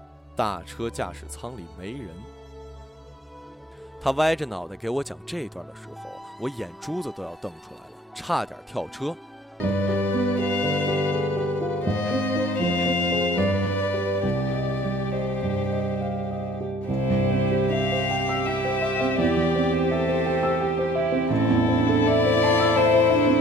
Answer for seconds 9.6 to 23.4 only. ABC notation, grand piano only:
X:1
M:3/4
L:1/16
Q:1/4=81
K:Cm
V:1 name="Grand piano"
(3G,,2 G2 =B,2 (3G2 D,2 G2 (3A2 G2 F2 | (3A,,2 C2 [Ec]2 (3F,,2 C2 [Ac]2 (3G,,2 G,2 [G=B]2 | (3C,,2 e2 G,2 (3e2 G,,2 e2 (3f2 e2 G2 | [K:C] C,, G,, C G e c g e' g c e C |
E,, E, C G e c g e' g c e C | A,,, E,, C A e c a e' a c e C |]